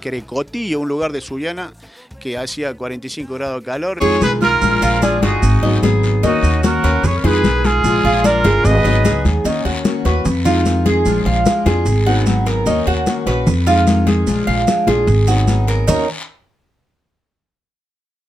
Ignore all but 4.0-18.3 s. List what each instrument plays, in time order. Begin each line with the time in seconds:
Already playing: flute G#4, trumpet C#5
4.01 upright bass F2, steel-string acoustic guitar D#3 G#3 D#4 F4, cuban tres G#4, high conga, maracas
4.21 upright bass B1, steel-string acoustic guitar D#3 G#3 D#4 F4, flute G#4, trumpet B4, high conga, short guiro, maracas
4.41 flute F4, trumpet A#4, high conga, short guiro, maracas
4.61 upright bass A#1, steel-string acoustic guitar F3 G#3 D4 F4, high conga, long guiro, maracas
4.82 upright bass A#1, cuban tres F4, high conga, maracas
5.01 steel-string acoustic guitar F3 G#3 D4 F4, cuban tres D4, flute F4, trumpet G#4, high conga, short guiro, maracas
5.22 upright bass G1, steel-string acoustic guitar G#3 D4 F4, flute D#4, trumpet F#4, cuban tres G#4, high conga, short guiro, maracas
5.43 upright bass G#1, muted steel-string acoustic guitar stroke, high conga, long guiro, maracas
5.63 steel-string acoustic guitar F#3 B3 D#4 G#4, cuban tres D#5, high conga
5.82 upright bass G#1, steel-string acoustic guitar F#3 B3 D#4 G#4, cuban tres G#4, high conga, short guiro, maracas
6.03 short guiro, maracas
6.23 upright bass D#2, steel-string acoustic guitar D#3 A#3 C#4 F#4, cuban tres D#4, flute D#4, trumpet F#4, high conga, long guiro, maracas
6.43 upright bass D#2, high conga, maracas
6.63 steel-string acoustic guitar D#3 A#3 C#4 F#4, cuban tres F#4, flute F#4, trumpet A#4, high conga, short guiro, maracas
6.83 upright bass D#2, steel-string acoustic guitar A#3 C#4 F#4, cuban tres B4, high conga, short guiro, maracas
7.03 upright bass F2, flute G#4, trumpet C#5, muted steel-string acoustic guitar stroke, high conga, low conga, long guiro, maracas
7.17 flute A#4, trumpet C#5
7.24 upright bass F2, steel-string acoustic guitar D#3 G#3 D#4 F4, cuban tres G#4, flute G#4, trumpet B4, high conga, low conga
7.44 upright bass B1, steel-string acoustic guitar D#3 G#3 D#4 F4, high conga, short guiro, maracas
7.65 flute F4, trumpet G#4, high conga, short guiro, maracas
7.84 upright bass A#1, steel-string acoustic guitar F3 G#3 D4 F4, high conga, long guiro, maracas
8.04 upright bass A#1, cuban tres F4, high conga
8.24 steel-string acoustic guitar F3 G#3 D4 F4, cuban tres D4, flute F4, trumpet A#4, high conga, short guiro, maracas
8.44 upright bass G1, steel-string acoustic guitar G#3 D4 F4, cuban tres G#4, high conga, short guiro, maracas
8.65 upright bass G#1, flute B4, trumpet D#5, muted steel-string acoustic guitar stroke, high conga, long guiro, maracas
8.85 upright bass G#1, steel-string acoustic guitar F#3 B3 D#4 G#4, cuban tres D#5, high conga, maracas
9.05 upright bass C#2, steel-string acoustic guitar F#3 B3 D#4 G#4, cuban tres G#4, high conga, short guiro, maracas
9.25 upright bass D#2, high conga, short guiro, maracas
9.45 upright bass D#2, steel-string acoustic guitar D#3 A#3 C#4 F#4, cuban tres D#4, high conga, long guiro, maracas
9.65 upright bass D#2, cuban tres F#4, high conga
9.85 steel-string acoustic guitar D#3 A#3 C#4 F#4, high conga, short guiro, maracas
10.05 upright bass D#2, steel-string acoustic guitar A#3 C#4 F#4, cuban tres B4, high conga, short guiro, maracas
10.25 upright bass F2, muted steel-string acoustic guitar stroke, high conga, low conga, long guiro, maracas
10.45 steel-string acoustic guitar D#3 G#3 D#4 F4, cuban tres F4, high conga, low conga, maracas
10.65 steel-string acoustic guitar D#3 G#3 D#4 F4, high conga, short guiro, maracas
10.86 cuban tres G#4, high conga, short guiro, maracas
11.05 upright bass A#1, steel-string acoustic guitar F3 G#3 D4 F4, high conga, long guiro, maracas
11.25 upright bass A#1, cuban tres F5, high conga
11.46 steel-string acoustic guitar F3 G#3 D4 F4, high conga, short guiro, maracas
11.66 upright bass F2, steel-string acoustic guitar G#3 D4 F4, cuban tres G#4, high conga, short guiro, maracas
11.86 upright bass G#1, muted steel-string acoustic guitar stroke, high conga, long guiro, maracas
12.06 steel-string acoustic guitar F#3 B3 D#4 G#4, cuban tres F#4, high conga
12.26 steel-string acoustic guitar F#3 B3 D#4 G#4, high conga, short guiro, maracas
12.46 cuban tres A#4, short guiro, maracas
12.66 upright bass D#2, steel-string acoustic guitar D#3 A#3 C#4 F#4, cuban tres D#4, high conga, long guiro, maracas
12.87 upright bass D#2, cuban tres F#4, high conga
13.06 steel-string acoustic guitar D#3 A#3 C#4 F#4, high conga, short guiro, maracas
13.26 upright bass A#1, steel-string acoustic guitar A#3 C#4 F#4, cuban tres B4, high conga, short guiro, maracas
13.47 upright bass F2, muted steel-string acoustic guitar stroke, high conga, low conga, long guiro, maracas
13.67 steel-string acoustic guitar D#3 G#3 D#4 F4, cuban tres F4, high conga, maracas
13.87 steel-string acoustic guitar D#3 G#3 D#4 F4, high conga, short guiro, maracas
14.07 cuban tres G#4, high conga, short guiro, maracas
14.27 upright bass A#1, steel-string acoustic guitar F3 G#3 D4 F4, high conga, long guiro, maracas
14.47 upright bass A#1, cuban tres F5, high conga
14.67 steel-string acoustic guitar F3 G#3 D4 F4, high conga, short guiro, maracas
14.87 upright bass A#1, steel-string acoustic guitar G#3 D4 F4, cuban tres G#4, high conga, short guiro, maracas
15.07 upright bass G#1, muted steel-string acoustic guitar stroke, high conga, long guiro, maracas
15.27 steel-string acoustic guitar F#3 B3 D#4 G#4, cuban tres F#4, high conga, maracas
15.48 steel-string acoustic guitar F#3 B3 D#4 G#4, high conga, short guiro, maracas
15.68 cuban tres A#4, short guiro, maracas
15.87 upright bass D#2, steel-string acoustic guitar D#3 A#3 C#4 F#4, cuban tres D#4 A#4 C#5, low conga, long guiro, maracas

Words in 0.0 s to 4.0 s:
Querecotillo, un lugar de Sullana que hacía 45 grados de calor.